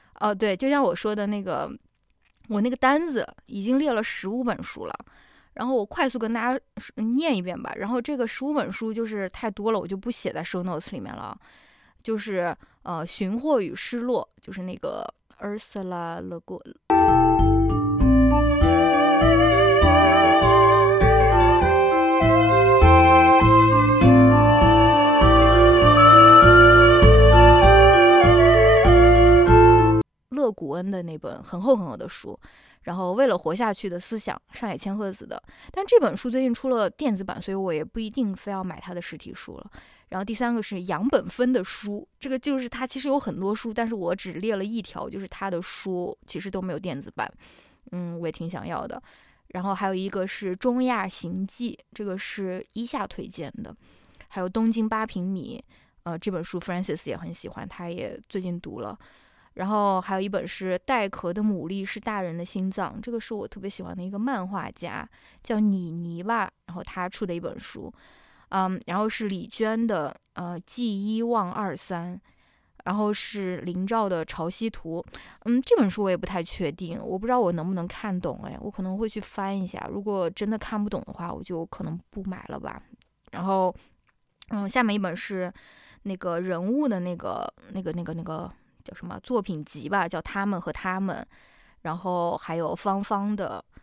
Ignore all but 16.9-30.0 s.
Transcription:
Already playing: E2 E4 G4 A4 A5
17.08 E1 E4
17.39 G1 E4
17.70 A1 D4
18.00 A1 C4 D5
18.31 D4 A5
18.61 E2 E3 E4 G5
18.92 D4
19.21 A1 E4 E5
19.37 F5
19.51 G4
19.82 E2 D4 E4 G5
20.02 G4
20.12 E4
20.22 A4
20.41 A1 G4 C6
20.72 G4
21.01 A1 G4 A4
21.20 C5
21.31 F4 A5
21.40 D5
21.61 E2 G4 C5 G5
21.91 E4
22.20 A1 E4 E5
22.35 F5
22.51 G4
22.80 E2 E4 A4 G5
23.00 C5
23.11 E4
23.40 A1 E4 C6
23.71 D4
24.01 A1 D3 F3 A3 C4 F4 D5
24.31 D4 A5
24.61 A1 E4
24.92 D4
25.21 A1 E4 G4 D6
25.42 C5
25.52 F4
25.82 A1 D4 D6
25.97 E6
26.12 E4
26.41 A1 F4 F6
26.72 F4
27.02 A1 A4
27.31 F4 A5
27.62 A1 G4 G5
27.93 F4
28.21 A1 F4 F5
28.37 E5
28.54 A4
28.84 A1 F4 G5
28.88 F5
29.15 F4
29.46 A1 F4 A4 C5 A5
29.78 E4

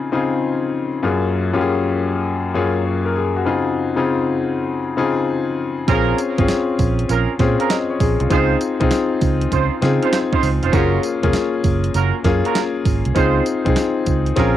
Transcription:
Already playing: C#3 C4 D#4 F4 G#4
0.12 C#3 C4 D#4 F4 G#4
1.03 F#2 A#3 C#4 F4 G#4
1.53 F#2 A#3 C#4 F4 G4
1.61 G#4
2.54 F#2 A#3 C#4 F4 G#4
2.85 C#5
3.06 A#4
3.16 G#4
3.36 F#4
3.45 C#3 C4 D#4 F4 G#4
3.96 C#3 C4 D#4 F4 G#4
4.97 C#3 C4 D#4 F4 G#4
5.88 A#1 C4 C#4 F4 G#4 A#4, kick, closed hi-hat, tambourine
6.18 closed hi-hat, tambourine
6.38 G#1 C4 C#4 F4 G#4, kick, closed hi-hat
6.48 snare, clap, closed hi-hat, tambourine
6.79 A#1, kick, open hi-hat, tambourine
6.99 closed hi-hat
7.09 A#1 C#4 F4 G#4 A#4, closed hi-hat, tambourine
7.39 A#2 C4 C#4 F4 G#4, kick, snare, closed hi-hat
7.59 C#4 F4 G#4 A#4, closed hi-hat
7.70 D#5, snare, clap, closed hi-hat, tambourine
7.90 C#5
8.00 A#1 G#4, kick, open hi-hat, tambourine
8.20 C2 F4, closed hi-hat
8.30 C#2 C4 C#4 D#4 F4 G#4 C5, kick, closed hi-hat, tambourine
8.61 closed hi-hat, tambourine
8.80 C2 C4 D#4 F4 G#4, kick, closed hi-hat
8.91 snare, clap, closed hi-hat, tambourine
9.21 C#2, kick, open hi-hat, tambourine
9.41 closed hi-hat
9.52 C#2 C#4 D#4 F4 C5, kick, closed hi-hat, tambourine
9.82 C#3 C4 D#4 F4 G#4, snare, closed hi-hat
10.02 C#4 D#4 F4 C5, closed hi-hat
10.13 snare, clap, closed hi-hat, tambourine
10.32 C#4 D#4 F4 C5, kick
10.43 C#2, open hi-hat, tambourine
10.62 F1 C#4 D#4 F4 C5, closed hi-hat
10.73 F#1 A#3 C#4 F4 F#4 G#4 A#4, kick, closed hi-hat, tambourine
11.03 closed hi-hat, tambourine
11.23 F1 A#3 C#4 F4 G#4, kick, closed hi-hat
11.33 snare, clap, closed hi-hat, tambourine
11.64 F#1, kick, open hi-hat, tambourine
11.84 closed hi-hat
11.94 F#1 C#4 F4 F#4 A#4, closed hi-hat, tambourine
12.24 F#2 A#3 C#4 F4 G#4, kick, snare, closed hi-hat
12.44 C#4 F4 F#4 A#4, closed hi-hat
12.55 snare, clap, closed hi-hat, tambourine
12.85 G#1, kick, open hi-hat, tambourine
13.05 C2, closed hi-hat
13.15 C#2 C4 C#4 D#4 F4 G#4 C5, kick, closed hi-hat, tambourine
13.46 closed hi-hat, tambourine
13.65 C2 C4 D#4 F4 G#4, kick, closed hi-hat
13.76 snare, clap, closed hi-hat, tambourine
14.06 C#2, kick, closed hi-hat, tambourine
14.26 closed hi-hat
14.36 A#1 C4 C#4 F4 G#4 A#4, kick, snare, closed hi-hat

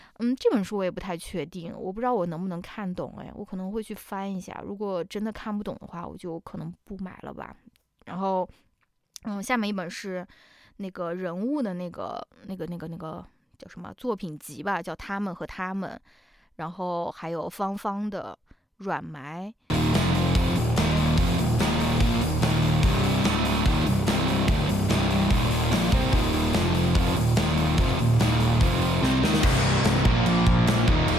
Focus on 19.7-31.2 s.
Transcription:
Already playing: D#1 D#2 A#2 D#3
19.74 open hi-hat
19.94 F1 F2 C3 F3, snare, open hi-hat
20.15 open hi-hat
20.35 F1 F2 C3 F3, kick, open hi-hat
20.55 D#1 D#2 A#2, open hi-hat
20.76 D#1 D#2 A#2 D#3, snare, open hi-hat
20.97 open hi-hat
21.18 F1 F2 C3 F3, kick, open hi-hat
21.38 D#1 D#2 A#2, open hi-hat
21.59 D#1 D#2 A#2 D#3, snare, open hi-hat
21.80 open hi-hat
22.00 A#1 A#2 F3 A#3, kick, open hi-hat
22.20 D#1 D#2 A#2, open hi-hat
22.41 D#1 D#2 A#2 D#3, snare, open hi-hat
22.62 open hi-hat
22.83 C1 C2 G2 C3, kick, open hi-hat
23.04 open hi-hat
23.24 D1 D2 A2 D3, snare, open hi-hat
23.45 open hi-hat
23.66 D#1 D#2 A#2 D#3, kick, open hi-hat
23.86 C1 C2 G2, open hi-hat
24.06 C1 C2 G2 C3, snare, open hi-hat
24.28 open hi-hat
24.48 D1 D2 A2 D3, kick, open hi-hat
24.68 C1 C2 G2, open hi-hat
24.89 C1 C2 G2 C3, snare, open hi-hat
25.11 open hi-hat
25.30 D#1 D#2 A#2 D#3, kick, open hi-hat
25.51 open hi-hat
25.72 A#1 A#2 F3 A#3, snare, open hi-hat
25.92 C2 C3 G3 C4, kick, open hi-hat
26.12 D#1 D#2 A#2 D#3, kick, open hi-hat
26.33 open hi-hat
26.53 F1 F2 C3 F3, snare, open hi-hat
26.74 open hi-hat
26.95 F1 F2 C3 F3, kick, open hi-hat
27.16 D#1 D#2 A#2, open hi-hat
27.36 D#1 D#2 A#2 D#3, snare, open hi-hat
27.58 open hi-hat
27.78 F1 F2 C3 F3, kick, open hi-hat
27.99 D#1 D#2 A#2, open hi-hat
28.20 D#1 D#2 A#2 D#3, snare, open hi-hat
28.40 open hi-hat
28.61 F1 F2 C3 F3, kick, open hi-hat
28.82 open hi-hat
29.02 C2 C3 G3 C4, snare
29.22 D#2 D#3 A#3 D#4, snare
29.34 snare
29.42 C1 C2 G2 C3, kick, crash
29.84 C1, snare, crash
30.05 A#1 A#2 F3 A#3, kick
30.26 A#1, crash
30.46 A#1, kick
30.67 A#1 A#2 F3 A#3, snare, crash
30.87 D#1 D#2 A#2 D#3, kick
31.08 D#1, crash

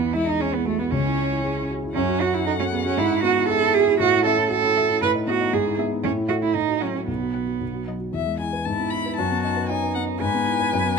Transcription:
Already playing: E2 B3
0.01 E4
0.13 G#3 E4
0.27 D#4 E4
0.39 C#4 G#4
0.53 B3 E4
0.66 A3 F#4
0.79 B3 E4
0.91 C#2 C#4
1.05 E4
1.18 C#4
1.32 E4
1.44 G#4
1.57 E4
1.70 F#4
1.83 E4
1.94 F#2 C#4 F#5
2.08 F#4
2.21 C#4 F#4
2.33 E4 F#4
2.46 D#4 A4
2.59 C#4 F#4
2.72 B3 G#4
2.85 C#4 F#4
2.98 G#2 E4
3.11 E4
3.23 B3 F#4
3.37 E4
3.49 G#4 A4 E5
3.62 E4
3.74 F#4 G#4
3.88 E4
4.00 A2 F#4
4.12 E4
4.24 C#4 A4 E5
4.37 E4
4.50 F#4 A4
4.64 E4
4.77 F#4 E5
4.89 E4
5.02 A2 B4
5.15 D#4
5.27 B3 F#4 D#5
5.40 D#4
5.53 G#2 G#4
5.66 E4
5.78 B3 E5
5.91 E4
6.03 A2 C#4
6.16 E4
6.29 A3 F#4 E5
6.42 E4
6.55 A2 D#4
6.68 F#4
6.80 F#3 C#4 F#5
6.95 F#4
7.07 B1 B3
7.21 F#4
7.34 F#3 F#5
7.47 F#4
7.61 B1
7.74 F#4
7.87 F#3 D#5
8.00 F#4
8.12 E2 E5
8.26 G#3
8.39 E4 G#5
8.53 B4
8.65 G#2 E4 A5
8.79 B3
8.90 E4 B5
9.06 B4
9.16 F#2 F#4 A5
9.31 B3
9.43 D#4 A5
9.56 B4
9.69 D#4 C#5 G#5
9.83 B4
9.95 B3 F#5
10.09 D#4
10.20 G#2 B4 G#5
10.34 B3
10.46 E4
10.60 B4
10.73 F#2
10.85 B3

